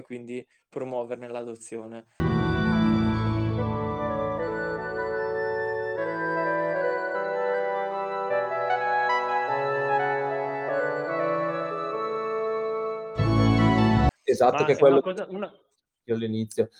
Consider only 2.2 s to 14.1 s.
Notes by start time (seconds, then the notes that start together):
Already playing: E3
2.28 A1 A2 A3 F#4 D6
2.41 D4
2.52 E4
2.64 A4
2.73 E4
2.85 D4
2.96 A3
3.06 D4
3.15 A3 C#6
3.27 C#4
3.37 E4
3.48 A4
3.58 D3 B4 B5 D6
3.68 A4
3.99 D5
4.09 C#5
4.39 E3 B4 A5 F#6
4.48 A4
4.78 F#3 A4 A5 F#6
4.98 B5
5.17 A5 A6
5.97 E3 C#5 B5 G6
6.05 B4
6.36 E5
6.45 D5
6.74 F#3 C#5 F#6
6.83 B4
7.13 G3 B4 B5 E6
7.34 A5
7.52 B5 G6
7.71 D6
7.91 B5 E6
8.30 B2 D5 G#5 E6
8.51 E5
8.70 F#5
8.80 G#5
9.09 B5
9.29 G#5
9.48 C#3 A5
9.89 G#5
9.99 F#5
10.30 E5
10.69 D3 C#5 D6 F#6
10.80 B4
11.08 E3 E5 C#6 E6
11.20 D5
11.49 C#5 D6
11.62 B4
11.71 G#4
11.93 A3 A4 C#6
13.18 A1 A2 E3 C#4 E4 A4 E5 C#6
13.39 E3 E4 A4 F#5 C#6
13.58 E3 F#3 E4 A4 B5 C#6
13.77 E3 E4 A4 A5 C#6
13.97 C#2 C#3 E3 C#4 E4 A4 E5 F#5 C#6